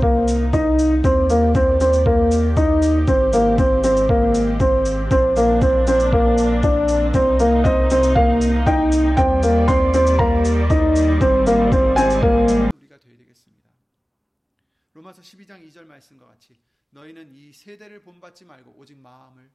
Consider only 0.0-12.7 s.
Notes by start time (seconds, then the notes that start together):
Already playing: C2 C3 A#3 D#4
0.02 A#3, kick
0.28 shaker
0.53 D#4, kick, shaker
0.79 shaker
1.04 D#2 D#3 C4 G4 D5, kick, shaker
1.30 A#3, shaker
1.55 C4, kick, shaker
1.81 C4, shaker
1.93 shaker
2.06 A#3, kick
2.31 shaker
2.57 D#4, kick, shaker
2.82 shaker
3.08 G#1 G#3 C4, kick, shaker
3.33 A#3, shaker
3.58 C4, kick, shaker
3.84 C4, shaker
3.97 shaker
4.09 A#3, kick
4.34 shaker
4.60 C4, kick, shaker
4.85 shaker
5.11 A#1 A#3 C4 D4, kick, shaker
5.36 A#3, shaker
5.62 C4, kick, shaker
5.87 C4, shaker
6.00 shaker
6.13 A#3, kick
6.38 shaker
6.63 D4, kick, shaker
6.88 shaker
7.14 C2 C3 C4 D#4, kick, shaker
7.40 A#3, shaker
7.64 C4 D#5, kick, shaker
7.90 C4, shaker
8.03 shaker
8.15 A#3 F5, kick
8.41 shaker
8.66 D#4 G5, kick, shaker
8.92 shaker
9.17 D#2 D#3 G3 C4 D5 G5, kick, shaker
9.43 A#3, shaker
9.68 C4 C6, kick, shaker
9.94 C4, shaker
10.07 shaker
10.19 A#3 A#5, kick
10.45 shaker
10.70 D#4, kick, shaker
10.96 shaker
11.21 G#1 G#3 C4, kick, shaker
11.47 A#3, shaker
11.72 C4, kick, shaker
11.96 C4 G#5, shaker
12.10 shaker
12.23 A#3, kick
12.48 shaker